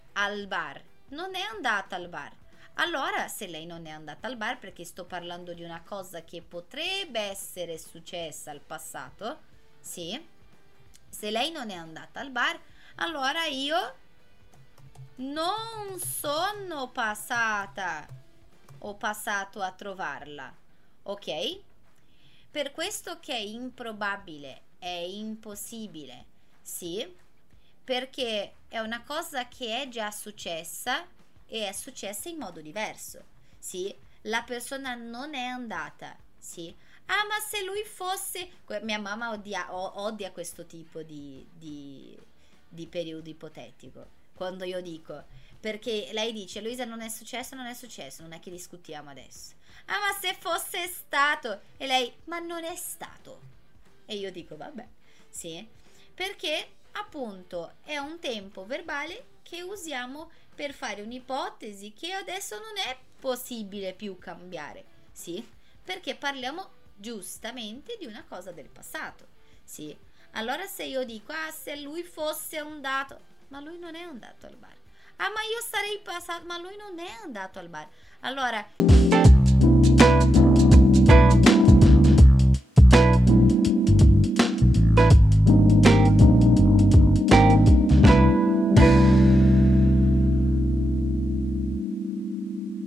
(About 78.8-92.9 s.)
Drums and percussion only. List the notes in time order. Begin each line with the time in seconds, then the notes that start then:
78.89 kick, snare, open hi-hat
79.11 snare, closed hi-hat, maracas
79.24 kick, closed hi-hat, maracas
79.46 closed hi-hat, maracas
79.61 closed hi-hat
79.84 closed hi-hat, maracas
79.98 finger snap, snare, closed hi-hat, maracas
80.20 closed hi-hat, maracas
80.34 closed hi-hat, maracas
80.56 closed hi-hat, maracas
80.71 kick, closed hi-hat, maracas
80.94 closed hi-hat, maracas
81.06 kick, closed hi-hat, maracas
81.30 closed hi-hat, maracas
81.43 finger snap, snare, closed hi-hat, maracas
81.65 kick, closed hi-hat, maracas
81.81 kick, snare, closed hi-hat
82.04 snare, closed hi-hat, maracas
82.18 kick, closed hi-hat
82.39 closed hi-hat
82.54 closed hi-hat
82.76 kick, closed hi-hat
82.91 finger snap, snare, closed hi-hat
83.13 closed hi-hat
83.27 closed hi-hat
83.50 closed hi-hat
83.65 closed hi-hat
83.87 closed hi-hat
83.99 kick, closed hi-hat
84.24 closed hi-hat
84.36 finger snap, snare, closed hi-hat
84.58 closed hi-hat
84.74 closed hi-hat
84.97 snare, closed hi-hat
85.10 kick, closed hi-hat
85.32 closed hi-hat
85.47 closed hi-hat
85.70 closed hi-hat
85.83 finger snap, snare, closed hi-hat
86.05 closed hi-hat
86.19 kick, closed hi-hat
86.41 closed hi-hat
86.57 closed hi-hat
86.79 closed hi-hat
86.91 kick, closed hi-hat
87.16 closed hi-hat
87.28 finger snap, snare, closed hi-hat
87.50 closed hi-hat
87.66 kick, closed hi-hat
87.89 snare, closed hi-hat
88.03 kick, snare
88.76 kick, crash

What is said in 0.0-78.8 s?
al bar, non è andata al bar. Allora, se lei non è andata al bar, perché sto parlando di una cosa che potrebbe essere successa al passato, sì, se lei non è andata al bar, allora io non sono passata o passato a trovarla, ok? Per questo che è improbabile, è impossibile, sì, perché è una cosa che è già successa e è successa in modo diverso, sì? La persona non è andata, sì? Ah, ma se lui fosse... Mia mamma odia, odia questo tipo di, di, di periodo ipotetico. Quando io dico, perché lei dice, Luisa non è successo, non è successo, non è che discutiamo adesso. Ah, ma se fosse stato... E lei, ma non è stato. E io dico, vabbè, sì. Perché appunto è un tempo verbale che usiamo per fare un'ipotesi che adesso non è possibile più cambiare, sì? Perché parliamo giustamente di una cosa del passato, sì? Allora se io dico, ah, se lui fosse andato, ma lui non è andato al bar. Ah, ma io sarei passato, ma lui non è andato al bar. Allora